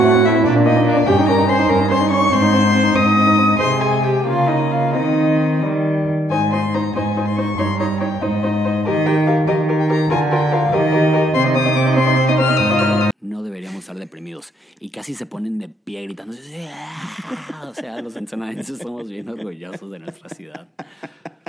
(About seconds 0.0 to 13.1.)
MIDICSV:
0, 0, Header, 1, 5, 480
1, 0, Start_track
1, 0, Key_signature, -4, "major"
1, 0, Tempo, 417537
1, 1235, Time_signature, 6, 3, 24, 8
1, 4128, Tempo, 453172
1, 7008, Tempo, 427350
1, 7968, Tempo, 417827
1, 14796, End_track
2, 0, Start_track
2, 0, Title_t, "Violin"
2, 0, Program_c, 0, 40
2, 0, Note_on_c, 0, 78, 90
2, 292, Note_on_c, 0, 76, 75
2, 309, Note_off_c, 0, 78, 0
2, 508, Note_off_c, 0, 76, 0
2, 515, Note_on_c, 0, 74, 80
2, 607, Note_off_c, 0, 74, 0
2, 749, Note_on_c, 0, 75, 82
2, 987, Note_off_c, 0, 75, 0
2, 996, Note_on_c, 0, 74, 84
2, 1227, Note_on_c, 0, 79, 108
2, 1244, Note_off_c, 0, 74, 0
2, 1469, Note_off_c, 0, 79, 0
2, 1476, Note_on_c, 0, 82, 85
2, 1714, Note_on_c, 0, 84, 75
2, 1731, Note_off_c, 0, 82, 0
2, 1950, Note_on_c, 0, 82, 80
2, 1968, Note_off_c, 0, 84, 0
2, 2183, Note_off_c, 0, 82, 0
2, 2190, Note_on_c, 0, 84, 88
2, 2420, Note_off_c, 0, 84, 0
2, 2427, Note_on_c, 0, 85, 97
2, 2675, Note_on_c, 0, 84, 103
2, 2692, Note_off_c, 0, 85, 0
2, 3398, Note_on_c, 0, 87, 96
2, 3415, Note_off_c, 0, 84, 0
2, 4120, Note_off_c, 0, 87, 0
2, 4126, Note_on_c, 0, 84, 95
2, 4363, Note_on_c, 0, 80, 75
2, 4379, Note_off_c, 0, 84, 0
2, 4595, Note_on_c, 0, 79, 65
2, 4611, Note_off_c, 0, 80, 0
2, 4826, Note_off_c, 0, 79, 0
2, 4832, Note_on_c, 0, 77, 72
2, 5075, Note_on_c, 0, 75, 64
2, 5091, Note_off_c, 0, 77, 0
2, 5321, Note_on_c, 0, 77, 67
2, 5336, Note_off_c, 0, 75, 0
2, 5559, Note_off_c, 0, 77, 0
2, 5567, Note_on_c, 0, 75, 61
2, 6280, Note_off_c, 0, 75, 0
2, 7002, Note_on_c, 0, 80, 75
2, 7229, Note_off_c, 0, 80, 0
2, 7258, Note_on_c, 0, 84, 60
2, 7496, Note_on_c, 0, 82, 56
2, 7513, Note_off_c, 0, 84, 0
2, 7729, Note_off_c, 0, 82, 0
2, 7736, Note_on_c, 0, 80, 61
2, 8084, Note_off_c, 0, 80, 0
2, 8091, Note_on_c, 0, 84, 54
2, 8201, Note_on_c, 0, 85, 69
2, 8219, Note_off_c, 0, 84, 0
2, 8448, Note_on_c, 0, 84, 75
2, 8465, Note_off_c, 0, 85, 0
2, 8689, Note_off_c, 0, 84, 0
2, 8696, Note_on_c, 0, 82, 58
2, 8923, Note_off_c, 0, 82, 0
2, 8930, Note_on_c, 0, 79, 57
2, 9178, Note_on_c, 0, 75, 64
2, 9196, Note_off_c, 0, 79, 0
2, 9901, Note_off_c, 0, 75, 0
2, 9908, Note_on_c, 0, 75, 83
2, 10148, Note_on_c, 0, 79, 71
2, 10166, Note_off_c, 0, 75, 0
2, 10378, Note_off_c, 0, 79, 0
2, 10385, Note_on_c, 0, 77, 62
2, 10477, Note_off_c, 0, 77, 0
2, 10621, Note_on_c, 0, 75, 64
2, 10713, Note_off_c, 0, 75, 0
2, 10991, Note_on_c, 0, 79, 62
2, 11107, Note_off_c, 0, 79, 0
2, 11114, Note_on_c, 0, 82, 76
2, 11348, Note_off_c, 0, 82, 0
2, 11353, Note_on_c, 0, 80, 86
2, 11445, Note_off_c, 0, 80, 0
2, 11590, Note_on_c, 0, 79, 70
2, 11824, Note_on_c, 0, 77, 77
2, 11841, Note_off_c, 0, 79, 0
2, 12062, Note_on_c, 0, 75, 81
2, 12079, Note_off_c, 0, 77, 0
2, 12758, Note_off_c, 0, 75, 0
2, 12765, Note_on_c, 0, 84, 104
2, 12857, Note_off_c, 0, 84, 0
2, 13000, Note_on_c, 0, 87, 87
2, 13251, Note_on_c, 0, 86, 77
2, 13268, Note_off_c, 0, 87, 0
2, 13461, Note_off_c, 0, 86, 0
2, 13468, Note_on_c, 0, 84, 92
2, 13829, Note_off_c, 0, 84, 0
2, 13846, Note_on_c, 0, 87, 72
2, 13895, Note_off_c, 0, 87, 0
2, 13955, Note_on_c, 0, 89, 111
2, 14181, Note_on_c, 0, 87, 107
2, 14198, Note_off_c, 0, 89, 0
2, 14426, Note_on_c, 0, 89, 94
2, 14444, Note_off_c, 0, 87, 0
2, 14681, Note_on_c, 0, 87, 86
2, 14698, Note_off_c, 0, 89, 0
2, 14796, Note_off_c, 0, 87, 0
2, 14796, End_track
3, 0, Start_track
3, 0, Title_t, "Violin"
3, 0, Program_c, 1, 40
3, 39, Note_on_c, 1, 57, 58
3, 162, Note_on_c, 1, 60, 53
3, 179, Note_off_c, 1, 57, 0
3, 272, Note_off_c, 1, 60, 0
3, 279, Note_on_c, 1, 57, 51
3, 401, Note_on_c, 1, 60, 52
3, 419, Note_off_c, 1, 57, 0
3, 511, Note_off_c, 1, 60, 0
3, 518, Note_on_c, 1, 58, 50
3, 639, Note_on_c, 1, 62, 48
3, 656, Note_off_c, 1, 58, 0
3, 755, Note_on_c, 1, 58, 51
3, 773, Note_off_c, 1, 62, 0
3, 874, Note_on_c, 1, 62, 48
3, 891, Note_off_c, 1, 58, 0
3, 987, Note_off_c, 1, 62, 0
3, 994, Note_on_c, 1, 58, 55
3, 1106, Note_on_c, 1, 62, 51
3, 1123, Note_off_c, 1, 58, 0
3, 1226, Note_off_c, 1, 62, 0
3, 1232, Note_on_c, 1, 61, 57
3, 1359, Note_on_c, 1, 63, 52
3, 1376, Note_off_c, 1, 61, 0
3, 1470, Note_on_c, 1, 61, 53
3, 1487, Note_off_c, 1, 63, 0
3, 1583, Note_on_c, 1, 63, 49
3, 1600, Note_off_c, 1, 61, 0
3, 1698, Note_off_c, 1, 63, 0
3, 1705, Note_on_c, 1, 61, 56
3, 1826, Note_on_c, 1, 63, 48
3, 1843, Note_off_c, 1, 61, 0
3, 1943, Note_on_c, 1, 61, 53
3, 1960, Note_off_c, 1, 63, 0
3, 2062, Note_on_c, 1, 63, 51
3, 2079, Note_off_c, 1, 61, 0
3, 2174, Note_off_c, 1, 63, 0
3, 2181, Note_on_c, 1, 61, 49
3, 2309, Note_on_c, 1, 63, 51
3, 2326, Note_off_c, 1, 61, 0
3, 2418, Note_on_c, 1, 61, 47
3, 2436, Note_off_c, 1, 63, 0
3, 2537, Note_on_c, 1, 63, 45
3, 2555, Note_off_c, 1, 61, 0
3, 2656, Note_off_c, 1, 63, 0
3, 2663, Note_on_c, 1, 60, 56
3, 2777, Note_on_c, 1, 63, 52
3, 2795, Note_off_c, 1, 60, 0
3, 2906, Note_on_c, 1, 60, 54
3, 2924, Note_off_c, 1, 63, 0
3, 3025, Note_on_c, 1, 63, 53
3, 3043, Note_off_c, 1, 60, 0
3, 3135, Note_off_c, 1, 63, 0
3, 3142, Note_on_c, 1, 60, 49
3, 3257, Note_on_c, 1, 63, 53
3, 3274, Note_off_c, 1, 60, 0
3, 3379, Note_on_c, 1, 60, 49
3, 3396, Note_off_c, 1, 63, 0
3, 3510, Note_on_c, 1, 63, 49
3, 3528, Note_off_c, 1, 60, 0
3, 3626, Note_off_c, 1, 63, 0
3, 3633, Note_on_c, 1, 60, 46
3, 3754, Note_on_c, 1, 63, 50
3, 3771, Note_off_c, 1, 60, 0
3, 3887, Note_on_c, 1, 60, 42
3, 3904, Note_off_c, 1, 63, 0
3, 4005, Note_on_c, 1, 63, 43
3, 4022, Note_off_c, 1, 60, 0
3, 4118, Note_off_c, 1, 63, 0
3, 4125, Note_on_c, 1, 56, 53
3, 4786, Note_off_c, 1, 56, 0
3, 4824, Note_on_c, 1, 58, 48
3, 5554, Note_on_c, 1, 60, 39
3, 5570, Note_off_c, 1, 58, 0
3, 6278, Note_on_c, 1, 55, 42
3, 6294, Note_off_c, 1, 60, 0
3, 6784, Note_off_c, 1, 55, 0
3, 7004, Note_on_c, 1, 72, 44
3, 7094, Note_off_c, 1, 72, 0
3, 7248, Note_on_c, 1, 72, 39
3, 7338, Note_off_c, 1, 72, 0
3, 7492, Note_on_c, 1, 72, 38
3, 7582, Note_off_c, 1, 72, 0
3, 7736, Note_on_c, 1, 72, 40
3, 7825, Note_off_c, 1, 72, 0
3, 7972, Note_on_c, 1, 72, 37
3, 8064, Note_off_c, 1, 72, 0
3, 8213, Note_on_c, 1, 72, 39
3, 8305, Note_off_c, 1, 72, 0
3, 8456, Note_on_c, 1, 73, 45
3, 8548, Note_off_c, 1, 73, 0
3, 8696, Note_on_c, 1, 73, 45
3, 8788, Note_off_c, 1, 73, 0
3, 8933, Note_on_c, 1, 73, 41
3, 9024, Note_off_c, 1, 73, 0
3, 9181, Note_on_c, 1, 72, 39
3, 9273, Note_off_c, 1, 72, 0
3, 9415, Note_on_c, 1, 72, 41
3, 9507, Note_off_c, 1, 72, 0
3, 9671, Note_on_c, 1, 72, 38
3, 9763, Note_off_c, 1, 72, 0
3, 9906, Note_on_c, 1, 70, 48
3, 9998, Note_off_c, 1, 70, 0
3, 10142, Note_on_c, 1, 70, 51
3, 10234, Note_off_c, 1, 70, 0
3, 10390, Note_on_c, 1, 70, 39
3, 10482, Note_off_c, 1, 70, 0
3, 10624, Note_on_c, 1, 70, 43
3, 10716, Note_off_c, 1, 70, 0
3, 10865, Note_on_c, 1, 70, 46
3, 10957, Note_off_c, 1, 70, 0
3, 11101, Note_on_c, 1, 70, 44
3, 11193, Note_off_c, 1, 70, 0
3, 11336, Note_on_c, 1, 70, 58
3, 11428, Note_off_c, 1, 70, 0
3, 11581, Note_on_c, 1, 70, 54
3, 11673, Note_off_c, 1, 70, 0
3, 11821, Note_on_c, 1, 70, 44
3, 11913, Note_off_c, 1, 70, 0
3, 12051, Note_on_c, 1, 70, 52
3, 12143, Note_off_c, 1, 70, 0
3, 12280, Note_on_c, 1, 70, 50
3, 12372, Note_off_c, 1, 70, 0
3, 12523, Note_on_c, 1, 70, 55
3, 12615, Note_off_c, 1, 70, 0
3, 12763, Note_on_c, 1, 72, 58
3, 12879, Note_on_c, 1, 75, 52
3, 12897, Note_off_c, 1, 72, 0
3, 13005, Note_on_c, 1, 72, 57
3, 13023, Note_off_c, 1, 75, 0
3, 13125, Note_on_c, 1, 75, 52
3, 13143, Note_off_c, 1, 72, 0
3, 13238, Note_off_c, 1, 75, 0
3, 13244, Note_on_c, 1, 72, 47
3, 13359, Note_on_c, 1, 75, 58
3, 13377, Note_off_c, 1, 72, 0
3, 13478, Note_on_c, 1, 72, 58
3, 13495, Note_off_c, 1, 75, 0
3, 13594, Note_on_c, 1, 75, 54
3, 13611, Note_off_c, 1, 72, 0
3, 13715, Note_off_c, 1, 75, 0
3, 13722, Note_on_c, 1, 72, 55
3, 13848, Note_on_c, 1, 75, 56
3, 13865, Note_off_c, 1, 72, 0
3, 13959, Note_on_c, 1, 72, 55
3, 13976, Note_off_c, 1, 75, 0
3, 14077, Note_on_c, 1, 75, 53
3, 14094, Note_off_c, 1, 72, 0
3, 14204, Note_off_c, 1, 75, 0
3, 14211, Note_on_c, 1, 72, 62
3, 14327, Note_on_c, 1, 75, 59
3, 14344, Note_off_c, 1, 72, 0
3, 14446, Note_on_c, 1, 72, 63
3, 14464, Note_off_c, 1, 75, 0
3, 14556, Note_on_c, 1, 75, 58
3, 14574, Note_off_c, 1, 72, 0
3, 14673, Note_off_c, 1, 75, 0
3, 14680, Note_on_c, 1, 72, 51
3, 14796, Note_off_c, 1, 72, 0
3, 14796, End_track
4, 0, Start_track
4, 0, Title_t, "Viola"
4, 0, Program_c, 2, 41
4, 0, Note_on_c, 2, 66, 61
4, 293, Note_on_c, 2, 64, 65
4, 310, Note_off_c, 2, 66, 0
4, 528, Note_off_c, 2, 64, 0
4, 533, Note_on_c, 2, 62, 74
4, 625, Note_off_c, 2, 62, 0
4, 767, Note_on_c, 2, 63, 66
4, 996, Note_off_c, 2, 63, 0
4, 1002, Note_on_c, 2, 62, 62
4, 1094, Note_off_c, 2, 62, 0
4, 1234, Note_on_c, 2, 67, 76
4, 1326, Note_off_c, 2, 67, 0
4, 1474, Note_on_c, 2, 70, 67
4, 1703, Note_off_c, 2, 70, 0
4, 1710, Note_on_c, 2, 72, 68
4, 1940, Note_off_c, 2, 72, 0
4, 1947, Note_on_c, 2, 70, 75
4, 2039, Note_off_c, 2, 70, 0
4, 2188, Note_on_c, 2, 72, 74
4, 2280, Note_off_c, 2, 72, 0
4, 2425, Note_on_c, 2, 73, 71
4, 2671, Note_on_c, 2, 72, 79
4, 2688, Note_off_c, 2, 73, 0
4, 3395, Note_on_c, 2, 75, 83
4, 3412, Note_off_c, 2, 72, 0
4, 4125, Note_off_c, 2, 75, 0
4, 4132, Note_on_c, 2, 72, 72
4, 4217, Note_off_c, 2, 72, 0
4, 4373, Note_on_c, 2, 68, 54
4, 4596, Note_off_c, 2, 68, 0
4, 4610, Note_on_c, 2, 67, 54
4, 4833, Note_off_c, 2, 67, 0
4, 4841, Note_on_c, 2, 65, 65
4, 5073, Note_on_c, 2, 63, 55
4, 5088, Note_off_c, 2, 65, 0
4, 5308, Note_off_c, 2, 63, 0
4, 5314, Note_on_c, 2, 65, 48
4, 5555, Note_on_c, 2, 63, 48
4, 5571, Note_off_c, 2, 65, 0
4, 6288, Note_off_c, 2, 63, 0
4, 7005, Note_on_c, 2, 63, 38
4, 7095, Note_off_c, 2, 63, 0
4, 7254, Note_on_c, 2, 63, 39
4, 7344, Note_off_c, 2, 63, 0
4, 7492, Note_on_c, 2, 63, 38
4, 7582, Note_off_c, 2, 63, 0
4, 7729, Note_on_c, 2, 63, 42
4, 7819, Note_off_c, 2, 63, 0
4, 7970, Note_on_c, 2, 63, 35
4, 8061, Note_off_c, 2, 63, 0
4, 8210, Note_on_c, 2, 63, 35
4, 8302, Note_off_c, 2, 63, 0
4, 8451, Note_on_c, 2, 63, 43
4, 8543, Note_off_c, 2, 63, 0
4, 8690, Note_on_c, 2, 63, 39
4, 8782, Note_off_c, 2, 63, 0
4, 8929, Note_on_c, 2, 63, 39
4, 9021, Note_off_c, 2, 63, 0
4, 9178, Note_on_c, 2, 63, 46
4, 9270, Note_off_c, 2, 63, 0
4, 9428, Note_on_c, 2, 63, 42
4, 9520, Note_off_c, 2, 63, 0
4, 9670, Note_on_c, 2, 63, 37
4, 9762, Note_off_c, 2, 63, 0
4, 9919, Note_on_c, 2, 67, 47
4, 10011, Note_off_c, 2, 67, 0
4, 10154, Note_on_c, 2, 67, 44
4, 10246, Note_off_c, 2, 67, 0
4, 10384, Note_on_c, 2, 67, 39
4, 10476, Note_off_c, 2, 67, 0
4, 10619, Note_on_c, 2, 67, 52
4, 10711, Note_off_c, 2, 67, 0
4, 10859, Note_on_c, 2, 67, 46
4, 10951, Note_off_c, 2, 67, 0
4, 11103, Note_on_c, 2, 67, 46
4, 11195, Note_off_c, 2, 67, 0
4, 11351, Note_on_c, 2, 65, 56
4, 11442, Note_off_c, 2, 65, 0
4, 11589, Note_on_c, 2, 65, 51
4, 11680, Note_off_c, 2, 65, 0
4, 11830, Note_on_c, 2, 65, 47
4, 11922, Note_off_c, 2, 65, 0
4, 12061, Note_on_c, 2, 67, 64
4, 12153, Note_off_c, 2, 67, 0
4, 12306, Note_on_c, 2, 67, 58
4, 12398, Note_off_c, 2, 67, 0
4, 12543, Note_on_c, 2, 67, 58
4, 12635, Note_off_c, 2, 67, 0
4, 12780, Note_on_c, 2, 60, 63
4, 12898, Note_on_c, 2, 63, 53
4, 12915, Note_off_c, 2, 60, 0
4, 13010, Note_on_c, 2, 60, 60
4, 13028, Note_off_c, 2, 63, 0
4, 13129, Note_on_c, 2, 63, 49
4, 13146, Note_off_c, 2, 60, 0
4, 13249, Note_off_c, 2, 63, 0
4, 13256, Note_on_c, 2, 60, 50
4, 13371, Note_on_c, 2, 63, 52
4, 13388, Note_off_c, 2, 60, 0
4, 13486, Note_on_c, 2, 60, 60
4, 13503, Note_off_c, 2, 63, 0
4, 13602, Note_on_c, 2, 63, 52
4, 13619, Note_off_c, 2, 60, 0
4, 13720, Note_off_c, 2, 63, 0
4, 13726, Note_on_c, 2, 60, 59
4, 13846, Note_on_c, 2, 63, 52
4, 13864, Note_off_c, 2, 60, 0
4, 13975, Note_on_c, 2, 60, 53
4, 13993, Note_off_c, 2, 63, 0
4, 14090, Note_on_c, 2, 63, 53
4, 14107, Note_off_c, 2, 60, 0
4, 14203, Note_off_c, 2, 63, 0
4, 14210, Note_on_c, 2, 63, 59
4, 14335, Note_on_c, 2, 65, 58
4, 14353, Note_off_c, 2, 63, 0
4, 14458, Note_on_c, 2, 63, 57
4, 14475, Note_off_c, 2, 65, 0
4, 14574, Note_on_c, 2, 65, 56
4, 14592, Note_off_c, 2, 63, 0
4, 14691, Note_off_c, 2, 65, 0
4, 14699, Note_on_c, 2, 63, 55
4, 14796, Note_off_c, 2, 63, 0
4, 14796, End_track
5, 0, Start_track
5, 0, Title_t, "Cello"
5, 0, Program_c, 3, 42
5, 0, Note_on_c, 3, 45, 78
5, 447, Note_off_c, 3, 45, 0
5, 539, Note_on_c, 3, 46, 73
5, 1159, Note_off_c, 3, 46, 0
5, 1243, Note_on_c, 3, 43, 69
5, 1868, Note_off_c, 3, 43, 0
5, 1959, Note_on_c, 3, 43, 65
5, 2586, Note_off_c, 3, 43, 0
5, 2671, Note_on_c, 3, 44, 72
5, 3305, Note_off_c, 3, 44, 0
5, 3389, Note_on_c, 3, 44, 60
5, 4039, Note_off_c, 3, 44, 0
5, 4128, Note_on_c, 3, 48, 54
5, 4787, Note_off_c, 3, 48, 0
5, 4836, Note_on_c, 3, 49, 48
5, 5558, Note_on_c, 3, 51, 49
5, 5574, Note_off_c, 3, 49, 0
5, 6283, Note_off_c, 3, 51, 0
5, 6289, Note_on_c, 3, 51, 41
5, 6779, Note_off_c, 3, 51, 0
5, 7008, Note_on_c, 3, 44, 53
5, 7645, Note_off_c, 3, 44, 0
5, 7732, Note_on_c, 3, 44, 50
5, 8366, Note_off_c, 3, 44, 0
5, 8451, Note_on_c, 3, 43, 57
5, 9095, Note_off_c, 3, 43, 0
5, 9185, Note_on_c, 3, 44, 49
5, 9829, Note_off_c, 3, 44, 0
5, 9915, Note_on_c, 3, 51, 61
5, 10542, Note_off_c, 3, 51, 0
5, 10626, Note_on_c, 3, 51, 52
5, 11264, Note_off_c, 3, 51, 0
5, 11345, Note_on_c, 3, 50, 61
5, 11977, Note_off_c, 3, 50, 0
5, 12056, Note_on_c, 3, 51, 69
5, 12684, Note_off_c, 3, 51, 0
5, 12765, Note_on_c, 3, 48, 69
5, 14205, Note_on_c, 3, 44, 70
5, 14222, Note_off_c, 3, 48, 0
5, 14796, Note_off_c, 3, 44, 0
5, 14796, End_track
0, 0, End_of_file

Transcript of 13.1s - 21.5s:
No deberíamos estar deprimidos. Y casi se ponen de pie gritando. O sea, los ensenadenses somos bien orgullosos de nuestra ciudad.